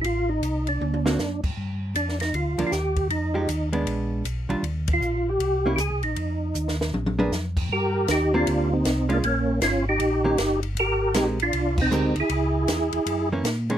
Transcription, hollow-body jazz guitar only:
X:1
M:4/4
L:1/8
Q:"Swing" 1/4=157
K:Eb
V:1 name="Hollow-body jazz guitar"
z4 z [D,B,C^F] z2 | z4 z [F,B,D] z2 | z [F,A,EG] z [A,_CD]3 z [E,G,DF] | z4 z [B,_D=E] z2 |
z4 z [B,DA_c] z2 | z3 [B,CG]3 z [A,_DF] | z4 z [E,B,_DG] z2 | z2 [A,CGB] z3 [A,CGB] z |
z4 z [_F,B,_D] z [E,A,D] |]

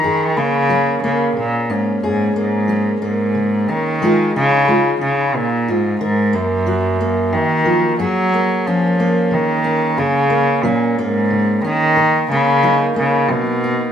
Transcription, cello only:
X:1
M:3/4
L:1/8
Q:1/4=90
K:F#
V:1 name="Cello" clef=bass
D, C,2 C, A,, G,, | G,, G,,2 G,,2 D,- | D, C,2 C, A,, G,, | G,, F,,3 D,2 |
F,2 E,2 D,2 | C,2 A,, G,,2 D,- | D, C,2 C, B,,2 |]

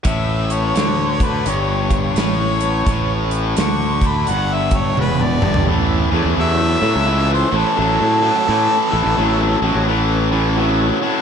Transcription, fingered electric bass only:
X:1
M:4/4
L:1/16
Q:"Swing" 1/4=86
K:Amix
V:1 name="Fingered electric bass" clef=bass
A,,,4 D,,4 G,,,4 A,,,4 | A,,,4 D,,4 G,,,4 E,,,2 G,,,2 | A,,,2 E,, E,, E,,2 A,, C,,3 A,,, z A,,, A,,2 z | A,, z A,,, A,,, A,,,2 A,,, A,,,8 z |]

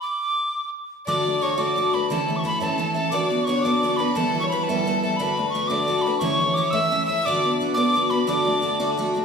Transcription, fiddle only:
X:1
M:6/8
L:1/16
Q:3/8=116
K:D
V:1 name="Fiddle"
z12 | d4 c2 d4 B2 | A6 A4 A2 | d4 c2 d4 B2 |
A3 c B2 A4 A2 | B6 d4 B2 | c6 e4 e2 | d4 z2 d4 B2 |
d8 z4 |]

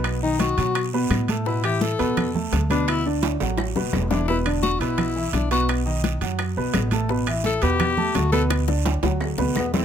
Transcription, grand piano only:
X:1
M:4/4
L:1/8
Q:1/4=170
K:Bphr
V:1 name="Grand piano"
[B,,B,B] [^D,^D^d]2 [F,Ff]2 [B,,B,B]2 [A,Aa] | [B,,B,B] [E,Ee]2 [B,,B,B]2 [A,Aa]2 [B,,B,B]- | [B,,B,B] [D,Dd]2 [F,Ff]2 [B,,B,B]2 [E,Ee] | [B,,B,B] [D,Dd]2 [B,,B,B]2 [E,Ee]2 [B,,B,B]- |
[B,,B,B] [^D,^D^d]2 [F,Ff]2 [B,,B,B]2 [A,Aa] | [B,,B,B] [E,Ee]2 [B,,B,B]2 [A,Aa]2 [B,,B,B]- | [B,,B,B] [D,Dd]2 [F,Ff]2 [B,,B,B]2 [E,Ee] |]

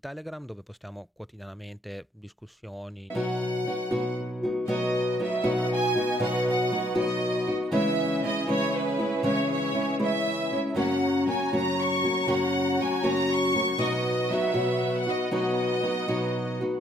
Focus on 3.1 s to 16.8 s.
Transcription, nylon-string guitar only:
X:1
M:6/8
L:1/8
Q:3/8=79
K:B
V:1 name="Nylon-string guitar"
[B,,F,B,DF]2 [F,B,DF] [B,,F,B,DF]2 [B,DF] | [B,,F,B,DF]2 [F,B,DF] [B,,F,B,DF]2 [B,DF] | [B,,F,B,DF]2 [F,B,DF] [B,,F,B,DF]2 [B,DF] | [C,E,G,CE]2 [E,G,CE] [C,E,G,CE]2 [G,CE] |
[C,E,G,CE]2 [E,G,CE] [C,E,G,CE]2 [G,CE] | [F,,C,F,A,CF]2 [F,A,CF] [F,,C,F,A,CF]2 [F,A,CF] | [F,,C,F,A,CF]2 [F,A,CF] [F,,C,F,A,CF]2 [F,A,CF] | [B,,F,B,DF]2 [F,B,DF] [B,,F,B,F]2 [B,DF] |
[B,,F,B,DF]2 [F,B,DF] [B,,F,B,DF]2 [B,DF] |]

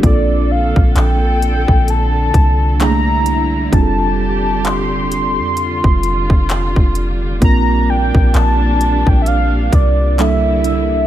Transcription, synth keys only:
X:1
M:4/4
L:1/8
Q:"Swing 16ths" 1/4=65
K:F
V:1 name="Synth keys"
[B,CDFA]6 [G,A,B,DE_A]2 | [G,CDF_A=A]8 | [B,CDFB]6 [G,B,DEA]2 |]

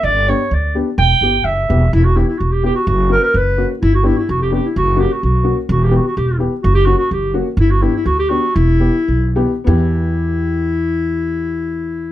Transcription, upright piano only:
X:1
M:2/4
L:1/16
Q:1/4=127
K:none
V:1 name="Upright piano"
z2 [B,DG] z3 [B,DG] z | z2 [B,EG] z3 [B,EG] z | z2 [B,EG] z3 [B,EG] z | z2 [^A,^C^F] z3 [A,CF] z |
z2 [B,DG] z3 [B,DG] z | z2 [^A,^C^F] z3 [A,CF] z | z2 [B,EG] z3 [B,EG] z | z2 [^A,^C^F] z3 [A,CF] z |
z2 [B,DG] z3 [B,DG] z | z2 [B,EG] z3 [B,EG] z | [B,EG]8- | [B,EG]8 |]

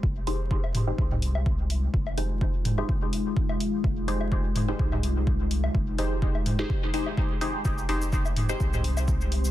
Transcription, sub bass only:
X:1
M:4/4
L:1/8
Q:"Swing 16ths" 1/4=126
K:Fm
V:1 name="Sub bass" clef=bass
F,,, F,,,3 C,,4 | F,,, F,,,3 z4 | F,,, F,,,3 C,,4 | F,,, F,,,3 z4 |
F,,, F,,,3 C,,4 |]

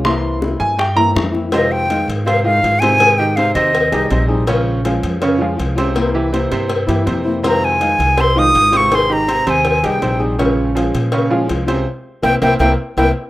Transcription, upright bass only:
X:1
M:4/4
L:1/8
Q:1/4=162
K:Fm
V:1 name="Upright bass" clef=bass
C,,3 G,,3 F,,2- | F,,3 A,,3 A,,2- | A,,3 E,,2 C,, B,,,2- | B,,,3 F,,3 C,,2- |
C,,3 G,,2 G,, F,,2- | F,,3 C,,3 A,,,2- | A,,,3 E,,2 C,, B,,,2- | B,,,3 B,,3 C,,2 |
z2 C,, C,, C,, z C,, z |]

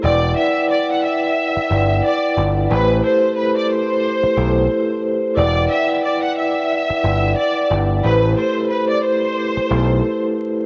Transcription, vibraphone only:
X:1
M:4/4
L:1/8
Q:"Swing 16ths" 1/4=90
K:Em
V:1 name="Vibraphone"
[EBdfg] [EBdfg]3 z [EBdfg]2 z | [A,EGBc] [A,EGAc]3 z [A,EGAc]2 z | [EBdfg] [EBdfg]3 z [EBdfg]2 z | [A,EGBc] [A,EGAc]3 z [A,EGAc]2 z |]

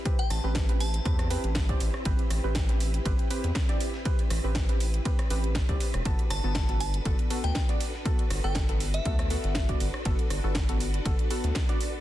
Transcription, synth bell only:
X:1
M:4/4
L:1/16
Q:"Swing 16ths" 1/4=120
K:Ador
V:1 name="Synth bell"
z g a z3 a6 z4 | z16 | z16 | z2 a4 a z4 g z4 |
z3 g z3 e6 z3 | z16 |]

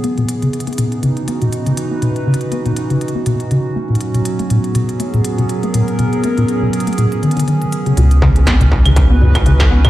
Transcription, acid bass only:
X:1
M:4/4
L:1/16
Q:"Swing 16ths" 1/4=121
K:C#m
V:1 name="Acid bass" clef=bass
B, B,, z C, z B, B,, z C, z B, B,, z C, z B, | B,, z C, z B, B,, z C, z B, B,, z C, z ^A, ^A,, | z B,, z ^A, ^A,, z B,, z A, A,, z B,, z A, A,, z | B,, z ^A, ^A,, z B,, z A, A,, z D, D, D, B,, z C, |
B,, z C, z B, B,, z C, z B, B,, z C, z B, B,, |]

